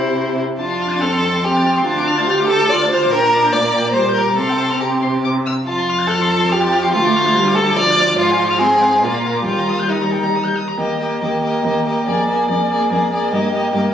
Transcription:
Already playing: cello C3, violin E4 C5, viola G4
0.59 cello F2, viola D4, violin F4 A5
0.70 violin C6
0.81 violin F6
0.90 violin A6
1.01 viola C4, violin A4 F6
1.13 violin C6
1.24 violin A5
1.34 violin C6
1.44 viola C4, violin G4 F6
1.56 violin A6
1.66 violin F6
1.76 violin C6
1.84 cello D2, viola D4, violin F4 A5
1.98 violin D6
2.07 violin F6
2.18 violin A6
2.28 viola G4, violin F6
2.40 violin D6
2.48 violin A4 A5
2.61 violin D6
2.69 viola F4, violin D5 F6
2.82 violin A6
2.90 violin C5 F6
3.03 violin D6
3.11 cello A#2, viola D4, violin A#4 G5
3.23 violin A#5
3.34 violin D6
3.44 violin G6
3.52 viola A#3, violin D5 D6
3.65 violin A#5
3.75 violin G5
3.86 violin A#5
3.92 viola G3, violin C5
3.98 violin D6
4.09 violin G6
4.14 violin A#4
4.18 violin D6
4.30 violin A#5
4.37 cello C3, viola C4, violin A4 F5
4.49 violin G5
4.60 violin C6
4.70 violin F6
4.80 violin G4 A#5
5.02 violin C6
5.25 violin D6
5.46 violin E6
5.66 cello F2, violin F4 A5
5.78 violin C6
5.89 violin F6
6.00 violin A6
6.07 viola F3, violin A4 F6
6.21 violin C6
6.30 violin A5
6.40 violin C6
6.51 violin G4 F6
6.61 violin A6
6.72 violin F6
6.83 violin C6
6.93 cello D2, viola A3, violin F4 A5
7.05 violin D6
7.16 violin F6
7.26 violin A6
7.36 viola G3, violin F6
7.48 violin D6
7.55 violin A4 A5
7.69 violin D6
7.77 viola F3, violin D5 F6
7.90 violin A6
8.00 violin F6
8.10 violin D6
8.19 cello G#2, violin F4 F5
8.31 violin G#5
8.39 violin C6
8.50 violin F6
8.59 viola C4, violin G#4 C6
8.70 violin G#5
8.82 violin F5
8.93 violin G#5
9.02 cello A#2, viola A#3, violin F4 D5
9.14 violin F5
9.26 violin A#5
9.36 violin D6
9.45 cello D#2, viola G3, violin F4 G5
9.58 violin A#5
9.69 violin D#6
9.80 violin G6
9.89 violin D#4 D#6
10.01 violin A#5
10.12 violin G5
10.23 violin A#5
10.35 violin D#6
10.45 violin G6
10.57 violin D#6
10.68 violin A#5
10.78 cello D#2, viola A#3, violin G4 D#5
10.99 viola A#3, violin G4 D#5
11.21 cello D#2, viola A#3, violin G4 D#5
11.43 viola A#3, violin G4 D#5
11.65 cello D#2, viola A#3, violin G4 D#5
11.86 viola A#3, violin G4 D#5
12.06 cello F2, viola A#3, violin G#4 D5
12.28 viola A#3, violin G#4 D5
12.49 cello F2, viola A#3, violin G#4 D5
12.70 viola A#3, violin G#4 D5
12.91 cello F2, viola A#3, violin G#4 D5
13.12 viola A#3, violin G#4 D5
13.32 cello G2, viola A#3, violin G4 D#5
13.53 viola A#3, violin G4 D#5
13.73 cello G2, viola A#3, violin G4 D#5

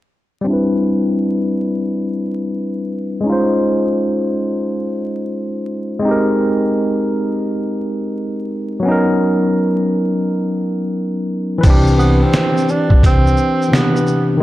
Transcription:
0.41 tine electric piano G3 C4
0.47 tine electric piano D4 E4
0.53 tine electric piano B4
3.20 tine electric piano G#3 C#4
3.26 tine electric piano D#4 F4
3.32 tine electric piano C5
5.99 tine electric piano G#3 C4
6.05 tine electric piano D#4 G4
6.11 tine electric piano A#4
8.80 tine electric piano F#3 B3
8.85 tine electric piano C#4 D#4
8.91 tine electric piano A#4
11.58 tine electric piano E3 B4
11.63 upright bass C2, tine electric piano C4 D4, kick, closed hi-hat, crash, shaker
11.70 tine electric piano G4
11.87 shaker
11.99 tenor saxophone B3, shaker
12.23 tenor saxophone C4
12.34 snare, closed hi-hat, shaker
12.57 shaker
12.69 tenor saxophone D4, shaker
12.90 upright bass B1, kick
13.03 upright bass C2, tenor saxophone C4, kick, closed hi-hat, shaker
13.27 shaker
13.37 shaker
13.62 shaker
13.68 tine electric piano C3 E3 B3
13.72 tenor saxophone B3, tine electric piano D4 G4, snare, closed hi-hat, shaker
13.96 shaker
14.07 shaker
14.37 tine electric piano D#3

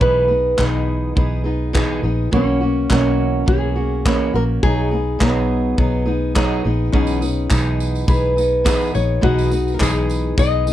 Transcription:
0.00 fingered electric bass B1, steel-string acoustic guitar B2 E3 B3 D#4 G#4, nylon-string guitar B4, kick
0.28 steel-string acoustic guitar B3 D#4 G#4
0.57 fingered electric bass B1, steel-string acoustic guitar B2 E3 B3 D#4 G#4, nylon-string guitar D#4, kick, clap
1.15 fingered electric bass B1, steel-string acoustic guitar E3 B3 D#4 G#4, kick
1.44 steel-string acoustic guitar B3 D#4 G#4
1.73 steel-string acoustic guitar B2 E3 B3 D#4 G#4, kick, clap
2.03 fingered electric bass A#1, steel-string acoustic guitar B3 D#4 G#4
2.31 fingered electric bass B1, steel-string acoustic guitar B2 E3 A#3 C#4 F#4, kick
2.36 nylon-string guitar C#4
2.61 steel-string acoustic guitar A#3 C#4 F#4
2.90 fingered electric bass B1, steel-string acoustic guitar B2 E3 A#3 C#4 F#4, nylon-string guitar C#4, kick, clap
3.46 fingered electric bass B1, steel-string acoustic guitar E3 A#3 C#4 F#4, nylon-string guitar G#4, kick
3.76 steel-string acoustic guitar A#3 C#4 F#4
4.05 steel-string acoustic guitar B2 E3 A#3 C#4 F#4, kick, clap
4.33 fingered electric bass A#1, steel-string acoustic guitar A#3 C#4 F#4, nylon-string guitar A#4
4.63 fingered electric bass B1, steel-string acoustic guitar B2 F#3 B3 D#4 G#4, nylon-string guitar G#4, kick
4.91 steel-string acoustic guitar B3 D#4 G#4
5.19 fingered electric bass B1, steel-string acoustic guitar B2 F#3 B3 D#4 G#4, nylon-string guitar B3, kick, clap
5.77 fingered electric bass B1, steel-string acoustic guitar F#3 B3 D#4 G#4, kick
6.06 steel-string acoustic guitar B3 D#4 G#4
6.35 steel-string acoustic guitar B2 F#3 B3 D#4 G#4, kick, clap
6.64 fingered electric bass A#1, steel-string acoustic guitar B3 D#4 G#4
6.92 fingered electric bass B1, steel-string acoustic guitar B2 E3 B3 D#4 G#4, nylon-string guitar C#4, kick
7.07 tambourine
7.21 steel-string acoustic guitar B3 D#4 G#4, tambourine
7.50 fingered electric bass B1, steel-string acoustic guitar B2 E3 B3 D#4 G#4, nylon-string guitar D#4, kick, clap, tambourine
7.80 tambourine
7.95 tambourine
8.07 fingered electric bass B1, steel-string acoustic guitar E3 B3 D#4 G#4, nylon-string guitar B4, kick, tambourine
8.36 steel-string acoustic guitar B3 D#4 G#4, tambourine
8.64 steel-string acoustic guitar B2 E3 B3 D#4 G#4, kick, clap, tambourine
8.81 tambourine
8.94 fingered electric bass A#1, steel-string acoustic guitar B3 D#4 G#4, nylon-string guitar C#5, tambourine
9.21 fingered electric bass B1, steel-string acoustic guitar B2 E3 B3 D#4 G#4, nylon-string guitar F#4, kick
9.39 tambourine
9.50 steel-string acoustic guitar D#4 G#4, tambourine
9.53 steel-string acoustic guitar B3, tambourine
9.68 tambourine
9.74 nylon-string guitar A#4
9.79 fingered electric bass B1, steel-string acoustic guitar B2 E3 B3 D#4 G#4, nylon-string guitar G#4, kick, clap, tambourine
10.09 tambourine
10.37 fingered electric bass B1, steel-string acoustic guitar E3 B3 D#4 G#4, nylon-string guitar D#5, kick, tambourine
10.67 steel-string acoustic guitar B3 D#4 G#4, tambourine

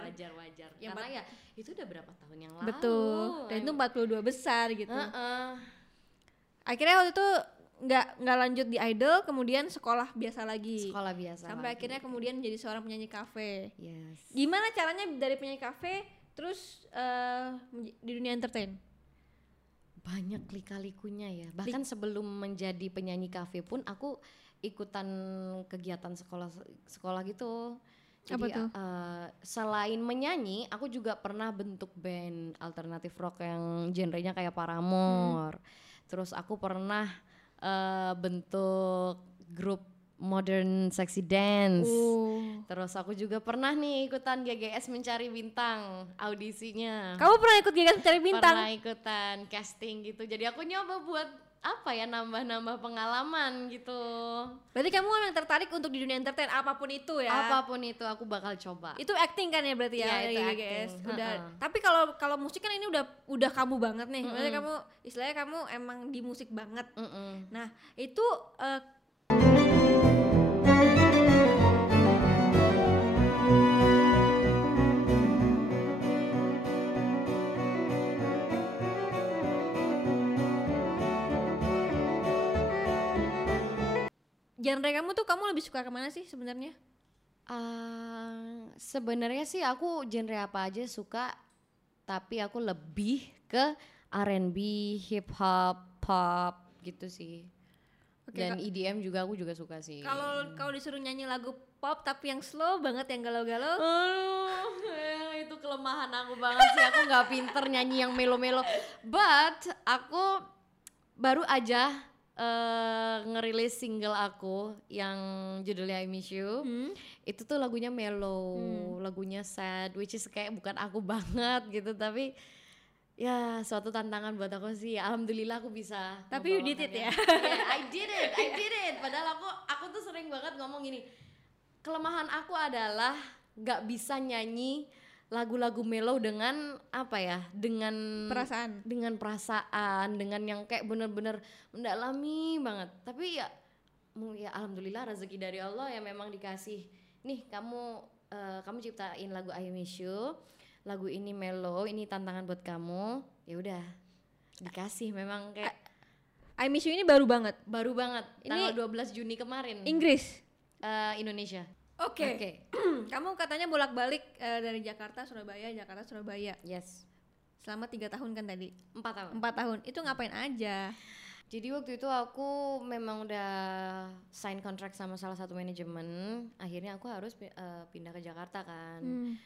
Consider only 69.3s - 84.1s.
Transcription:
Already playing: cello A3, viola section B3, violin section A4
69.40 double bass section E1, cello section E2, harpsichord E2, viola section E3, cello C4, violin section C5 C6
69.56 viola section G3, cello D4, violin section D5 D6
69.71 double bass section E1, cello section E2, harpsichord E2, viola section E3, cello C4, violin section C5 C6
69.89 viola section G3
70.02 double bass section E1, cello section E2, harpsichord E2 E4 G4, viola section E3
70.20 viola section G3
70.33 double bass section E1, cello section E2, harpsichord E2, viola section E3
70.51 viola section G3
70.64 double bass section F#1, cello section F#2, harpsichord F#2, cello C#4, viola section C#4, violin section C#5 C#6
70.81 viola section A#3, cello D4, violin section D5 D6
70.96 double bass section F#1, cello section F#2, harpsichord F#2, viola section C#4, cello E4, violin section E5 E6
71.12 viola section A#3, cello D4, violin section D5 D6
71.27 double bass section F#1, cello section F#2, harpsichord F#2 C#4 E4, cello C#4, viola section C#4, violin section C#5 C#6
71.44 viola section A#3, cello B3, violin section B4 B5
71.58 double bass section F#1, cello section F#2, harpsichord F#2, cello A#3, viola section C#4, violin section A#4 A#5
71.75 viola section A#3
71.90 double bass section G1, cello section G2, harpsichord G2 B3 D4, cello A3, viola section D4, violin section A4 A5
72.06 cello G3, viola section B3, violin section G4 G5
72.20 double bass section G1, cello section G2, harpsichord G2, cello F#3, viola section D4, violin section F#4 F#5
72.38 viola section B3
72.53 double bass section F#1, harpsichord F#2 A#3 C#4 F#4, cello section F#2, cello E3, viola section C#4, violin section E4 E5
72.68 cello G3, viola section A#3, violin section G4 G5
72.84 double bass section F#1, cello section F#2, harpsichord F#2, cello F#3, viola section C#4, violin section F#4 F#5
73.00 cello A#3, viola section A#3, violin section A#4 A#5
73.16 double bass section B1, cello section B2, harpsichord B2, cello B3, viola section B3, violin section B4 B5
73.33 viola section D4
73.48 double bass section B1, harpsichord B2, cello section B2, viola section B3
73.64 viola section D4
73.80 double bass section B1, cello section B2, harpsichord B2 B3 D4 F#4, viola section B3
73.96 viola section D4
74.12 double bass section B1, harpsichord B2, cello section B2, viola section B3
74.28 viola section D4
74.44 double bass section B1, cello section B2, harpsichord B2, viola section B3
74.60 viola section D4
74.75 double bass section B1, cello section B2, harpsichord B2, viola section B3, cello C#4
74.91 cello B3, viola section D4
75.07 double bass section B1, cello section B2, harpsichord B2 B3 D4 F#4, cello A3, viola section B3
75.22 cello G3, viola section D4
75.38 double bass section B1, cello section B2, harpsichord B2, cello A3, viola section B3
75.55 viola section D4
75.70 cello section B2, harpsichord B2, viola section F#3, cello B3, violin section B4 D5
75.87 cello C#4
76.01 harpsichord B2 B3 D4, cello section B2, viola section F#3, cello D4, violin section B4 D5
76.33 cello section B2, harpsichord B2, viola section F#3, cello B3, violin section B4 D5
76.50 cello C#4
76.63 cello section B2, harpsichord B2 B3 D4, viola section F#3, cello D4, violin section B4 D5
76.95 harpsichord B2, cello section B2, viola section F#3, cello B3, violin section B4 D5
77.13 cello C#4
77.26 cello section B2, harpsichord B2 B3 D4, viola section F#3, cello D4, violin section B4 D5
77.57 cello section B2, harpsichord B2, viola section F#3, cello F#4, violin section B4 D5
77.75 cello E4
77.88 cello section B2, harpsichord B2 B3 D4, viola section F#3, cello D4, violin section B4 D5
78.19 cello section A#2, harpsichord A#2, viola section F#3, cello C#4, violin section C#5 F#5
78.34 cello D4
78.49 cello section A#2, harpsichord A#2 C#4, viola section F#3, cello E4, violin section C#5 F#5
78.80 cello section A#2, harpsichord A#2, viola section F#3, cello F#4, violin section C#5 F#5
78.97 cello G4
79.12 cello section A#2, harpsichord A#2 C#4, viola section F#3, cello F#4, violin section C#5 F#5
79.30 cello E4
79.43 cello section B2, harpsichord B2, viola section F#3, cello D4, violin section B4 F#5
79.60 cello E4
79.74 harpsichord B2 B3 D4, cello section B2, viola section F#3, cello E4, violin section B4 F#5
79.91 cello D4
80.05 cello section B2, harpsichord B2, viola section F#3, cello C#4, violin section B4 F#5
80.22 cello B3
80.37 harpsichord B2 B3 D4, cello section B2, viola section F#3, cello C#4, violin section B4 F#5
80.67 cello section D2, harpsichord D2, viola section F#3, cello D4, violin section A4 F#5
80.84 cello E4
80.98 cello section D2, harpsichord D2 A3 D4, viola section F#3, cello F#4, violin section A4 F#5
81.29 cello section D2, harpsichord D2, viola section F#3, cello D4, violin section A4 F#5
81.47 cello E4
81.61 harpsichord D2 A3 D4, cello section D2, viola section F#3, cello F#4, violin section A4 F#5
81.90 harpsichord D2, cello section D2, viola section F#3, cello D4, violin section A4 F#5
82.07 cello E4
82.23 cello section D2, harpsichord D2 A3 D4, viola section F#3, cello F#4, violin section A4 F#5
82.54 harpsichord D2, cello section D2, viola section F#3, cello A4, violin section A4 F#5
82.71 cello G4
82.85 cello section D2, harpsichord D2 A3 D4, viola section F#3, cello F#4, violin section A4 F#5
83.16 cello section C#2, harpsichord C#2, viola section A3, cello E4, violin section A4 E5
83.32 cello F#4
83.46 cello section C#2, harpsichord C#2 A3 E4, viola section A3, cello G4, violin section A4 E5
83.77 cello section C#2, harpsichord C#2, viola section A3, cello A4, violin section A4 E5
83.95 cello B4

